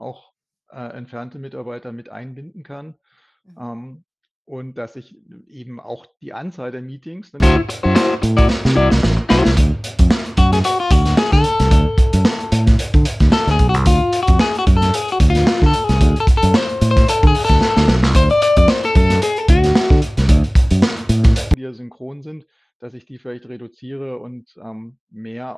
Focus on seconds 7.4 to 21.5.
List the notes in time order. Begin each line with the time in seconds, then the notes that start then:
7.42 D2 E4 F#4 C5, kick, closed hi-hat
7.57 muted clean electric guitar stroke
7.69 muted clean electric guitar stroke, closed hi-hat
7.83 F#2 E4 F#4 C5
7.95 E4 F#4 C5, snare, closed hi-hat
8.22 A2, muted clean electric guitar stroke, closed hi-hat
8.37 E4 F#4 D5, kick, closed hi-hat
8.49 muted clean electric guitar stroke, snare
8.65 C3, snare
8.75 C2 E4 F#4 D5
8.90 C2, muted clean electric guitar stroke, snare
9.03 A1, snare
9.17 muted clean electric guitar stroke
9.29 B1 E4 F#4 C5, snare
9.44 C2, muted clean electric guitar stroke, snare
9.57 D2, kick, closed hi-hat
9.84 closed hi-hat
9.99 F2, kick, closed hi-hat
10.11 snare
10.26 closed hi-hat
10.37 F#2 F#4, kick, closed hi-hat
10.52 G#4, snare, closed hi-hat
10.64 F#4, closed hi-hat
10.80 F4
10.91 D2 F#4, kick, closed hi-hat
11.05 snare, closed hi-hat
11.17 G#4, snare
11.32 D3 A4, kick, snare, closed hi-hat
11.44 closed hi-hat
11.60 C2, snare, closed hi-hat
11.71 D2, kick, closed hi-hat
11.98 kick, closed hi-hat
12.13 F#2, closed hi-hat
12.25 snare
12.40 closed hi-hat
12.52 A2, closed hi-hat
12.66 kick, snare, closed hi-hat
12.79 muted fingered electric bass stroke, closed hi-hat
12.94 D3, kick, closed hi-hat
13.05 closed hi-hat
13.20 D2, kick, snare, closed hi-hat
13.32 A4, snare
13.47 D2 G#4, snare, closed hi-hat
13.59 B1, kick, closed hi-hat
13.69 F#4
13.74 C2, closed hi-hat
13.86 D2 F4, kick, closed hi-hat
14.13 closed hi-hat
14.23 F#4
14.28 F2, kick, closed hi-hat
14.39 G#4, snare
14.55 F#4, closed hi-hat
14.67 F#2, kick, closed hi-hat
14.77 A4
14.82 snare, closed hi-hat
14.94 G#4, closed hi-hat
15.08 F#4, closed hi-hat
15.20 D2, kick, closed hi-hat
15.30 F4
15.35 snare, closed hi-hat
15.47 snare
15.62 D3, kick, snare
15.66 A4
15.74 closed hi-hat
15.84 G#4
15.89 C2, snare, closed hi-hat
16.01 D2, kick, closed hi-hat
16.16 closed hi-hat
16.20 A4
16.27 kick, closed hi-hat
16.37 A4
16.43 F#2, closed hi-hat
16.54 C5, snare
16.69 closed hi-hat
16.81 A2, closed hi-hat
16.91 C5
16.96 kick, snare, closed hi-hat
17.08 A4, muted fingered electric bass stroke, closed hi-hat
17.23 D3, kick, closed hi-hat
17.27 G#4
17.35 open hi-hat
17.45 A4
17.49 D2, kick, snare, closed hi-hat
17.61 snare
17.77 D2, snare
17.88 B1, snare
18.03 C2, snare
18.15 D2 C5, kick, closed hi-hat
18.30 D5, closed hi-hat
18.42 D5, closed hi-hat
18.57 F2 D5, kick, closed hi-hat
18.68 C5, snare
18.84 A4, closed hi-hat
18.95 F#2 A4, kick, closed hi-hat
19.10 snare, closed hi-hat
19.22 G#4, closed hi-hat
19.36 A4, closed hi-hat
19.48 D2 F#4, kick, closed hi-hat
19.64 snare, closed hi-hat
19.75 snare
19.90 D3, kick, snare
20.02 closed hi-hat
20.17 C2, snare, closed hi-hat
20.29 D2, kick, closed hi-hat
20.44 closed hi-hat
20.55 kick, closed hi-hat
20.71 F#2, closed hi-hat
20.82 snare
20.97 closed hi-hat
21.09 A2, closed hi-hat
21.23 kick, snare, closed hi-hat
21.36 closed hi-hat
21.51 closed hi-hat